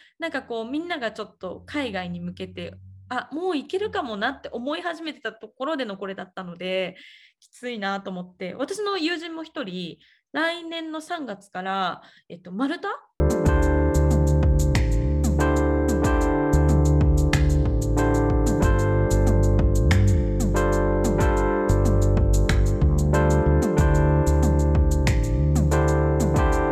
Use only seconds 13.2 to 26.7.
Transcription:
Already playing: tine electric piano G3 D4 F4 A4 C5
13.30 mid tom, cabasa
13.44 fretless electric bass D2, tine electric piano D3 D4 E4 G4, kick, cabasa
13.49 tine electric piano C5
13.63 cabasa
13.95 fretless electric bass D2, cabasa
14.11 mid tom, cabasa
14.27 cabasa
14.43 kick
14.60 cabasa
14.75 fretless electric bass A1, finger snap, kick, cabasa
14.92 cabasa
15.08 fretless electric bass D2
15.24 mid tom, cabasa
15.38 tine electric piano D3 D4 E4 G4 C5, cabasa
15.56 cabasa
15.89 mid tom, cabasa
16.02 tine electric piano D3 D4 E4 G4, kick, cabasa
16.07 tine electric piano C5
16.21 cabasa
16.53 fretless electric bass D2, cabasa
16.69 mid tom, cabasa
16.85 cabasa
17.01 kick
17.18 cabasa
17.33 fretless electric bass D2, finger snap, kick, cabasa
17.50 cabasa
17.66 fretless electric bass A1, kick
17.82 cabasa
17.96 tine electric piano D3 D4 E4 G4 C5, cabasa
18.14 cabasa
18.30 kick
18.46 mid tom, cabasa
18.60 fretless electric bass G1, tine electric piano G3 D4 F4 A4, kick, cabasa
18.64 tine electric piano C5
18.79 cabasa
19.11 fretless electric bass G1, cabasa
19.27 mid tom, cabasa
19.43 cabasa
19.59 kick
19.75 cabasa
19.91 fretless electric bass G2, finger snap, kick, cabasa
20.08 cabasa
20.24 fretless electric bass G1
20.40 mid tom, cabasa
20.54 tine electric piano G3 D4 F4 A4 C5, cabasa
20.73 cabasa
21.04 mid tom, cabasa
21.18 tine electric piano G3 D4 F4 A4, kick, cabasa
21.23 tine electric piano C5
21.37 cabasa
21.69 fretless electric bass G1, cabasa
21.85 mid tom, cabasa
22.02 cabasa
22.17 kick
22.34 cabasa
22.49 fretless electric bass G1, finger snap, kick, cabasa
22.66 cabasa
22.82 fretless electric bass D2, kick
22.98 cabasa
23.13 tine electric piano G3 D4 F4 A4 C5, cabasa
23.30 cabasa
23.46 fretless electric bass D2
23.62 mid tom, cabasa
23.76 fretless electric bass D2, tine electric piano D3 D4 E4 G4, kick, cabasa
23.81 tine electric piano C5
23.95 cabasa
24.27 fretless electric bass D2, cabasa
24.43 mid tom, cabasa
24.59 cabasa
24.75 kick
24.91 cabasa
25.07 fretless electric bass A1, finger snap, kick, cabasa
25.24 cabasa
25.39 fretless electric bass D2
25.56 mid tom, cabasa
25.71 tine electric piano D3 D4 E4 G4 C5, cabasa
25.88 cabasa
26.20 mid tom, cabasa
26.34 tine electric piano D3 D4 E4 G4, kick, cabasa
26.39 tine electric piano C5
26.52 cabasa

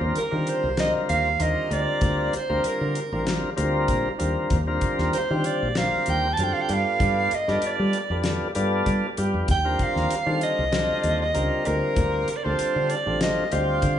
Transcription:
Already playing: tonewheel organ D3 G3 C4 F4 A#4
0.01 fingered electric bass D#2
0.15 soprano saxophone A#4, muted fingered electric bass stroke, closed hi-hat
0.31 tonewheel organ D3 G3 C4 F4 A#4, fingered electric bass D#3
0.47 soprano saxophone C5, closed hi-hat
0.64 fingered electric bass C2
0.77 tonewheel organ D3 G3 C4 F4 A#4, soprano saxophone D#5, snare, closed hi-hat
0.95 muted fingered electric bass stroke
1.09 fingered electric bass D#2, soprano saxophone F5, closed hi-hat
1.39 fingered electric bass D#2, tonewheel organ D3 G3 C4 F4 A#4, soprano saxophone D#5, closed hi-hat
1.70 fingered electric bass D2, tonewheel organ D3 G3 C4 F4 A#4, soprano saxophone D5, closed hi-hat
2.01 fingered electric bass D2, kick, closed hi-hat
2.33 soprano saxophone C5, muted fingered electric bass stroke, closed hi-hat
2.49 fingered electric bass D2, tonewheel organ D3 G3 C4 F4 A#4
2.64 soprano saxophone A#4, closed hi-hat
2.81 fingered electric bass D3
2.95 closed hi-hat
3.12 fingered electric bass A1, tonewheel organ D3 G3 C4 F4 A#4
3.27 snare, closed hi-hat
3.44 muted fingered electric bass stroke
3.56 fingered electric bass D2, tonewheel organ D3 G3 C4 F4 A#4, closed hi-hat
3.88 fingered electric bass A#1, kick, closed hi-hat
4.19 fingered electric bass D#2, tonewheel organ D3 G3 C4 F4 A#4, closed hi-hat
4.50 fingered electric bass D#2, kick, closed hi-hat
4.67 tonewheel organ D3 G3 C4 F4 A#4
4.81 muted fingered electric bass stroke, kick, closed hi-hat
4.98 fingered electric bass D#2, snare
5.13 soprano saxophone C5, muted fingered electric bass stroke, closed hi-hat
5.31 tonewheel organ D3 G3 C4 F4 G4, fingered electric bass D#3
5.44 soprano saxophone D5, closed hi-hat
5.63 fingered electric bass A#1
5.75 tonewheel organ D3 G3 C4 F4 A#4, soprano saxophone F5, snare, closed hi-hat
5.94 muted fingered electric bass stroke
6.06 fingered electric bass D#2, soprano saxophone G5, closed hi-hat
6.33 soprano saxophone A5
6.37 fingered electric bass F#2, tonewheel organ D3 G3 C4 F4 A4, closed hi-hat
6.43 soprano saxophone G5
6.53 soprano saxophone F5
6.62 soprano saxophone G5
6.69 fingered electric bass G2, tonewheel organ G3 B3 D4 F4 A4, closed hi-hat
6.73 soprano saxophone F5
7.00 fingered electric bass G2, kick, closed hi-hat
7.31 soprano saxophone D#5, muted fingered electric bass stroke, closed hi-hat
7.48 fingered electric bass G2, tonewheel organ G3 B3 D4 F4 A4, snare
7.62 muted fingered electric bass stroke, closed hi-hat
7.66 soprano saxophone D5
7.79 fingered electric bass G3
7.93 closed hi-hat
8.10 fingered electric bass F2, tonewheel organ G3 B3 D4 F4 A4
8.24 snare, closed hi-hat
8.41 muted fingered electric bass stroke
8.55 fingered electric bass G2, tonewheel organ G3 B3 D4 F4 A4, closed hi-hat
8.86 fingered electric bass G3, kick, closed hi-hat
9.17 fingered electric bass G2, tonewheel organ G3 B3 D4 F4 G4, closed hi-hat
9.34 fingered electric bass F2
9.48 fingered electric bass D#2, soprano saxophone G5, kick, closed hi-hat
9.65 tonewheel organ D3 G3 C4 F4 A#4
9.79 soprano saxophone F5, kick, closed hi-hat
9.96 fingered electric bass D#2, snare
10.11 muted fingered electric bass stroke, closed hi-hat
10.26 tonewheel organ D3 G3 C4 F4 A4, fingered electric bass D#3
10.41 soprano saxophone D#5, closed hi-hat
10.59 fingered electric bass C2
10.71 tonewheel organ D3 G3 C4 F4 A4, snare, closed hi-hat
10.91 muted fingered electric bass stroke
11.03 fingered electric bass D#2, closed hi-hat
11.22 soprano saxophone D#5
11.34 fingered electric bass C#2, tonewheel organ D3 G3 C4 F4 A#4, closed hi-hat
11.65 fingered electric bass D2, tonewheel organ D3 G3 C4 F4 A#4, soprano saxophone A#4, closed hi-hat
11.96 fingered electric bass D2, kick, closed hi-hat
12.28 muted fingered electric bass stroke, closed hi-hat
12.36 soprano saxophone D5
12.44 fingered electric bass D2, tonewheel organ D3 G3 C4 F4 A4, soprano saxophone C5
12.59 muted fingered electric bass stroke, closed hi-hat
12.76 fingered electric bass D3
12.90 soprano saxophone D5, closed hi-hat
13.06 fingered electric bass A1, tonewheel organ D3 G3 C4 F4 A4
13.21 soprano saxophone D#5, snare, closed hi-hat
13.38 muted fingered electric bass stroke
13.52 fingered electric bass D2, tonewheel organ D3 G3 C4 F4 G4, soprano saxophone F5, closed hi-hat
13.82 fingered electric bass D3, kick, closed hi-hat

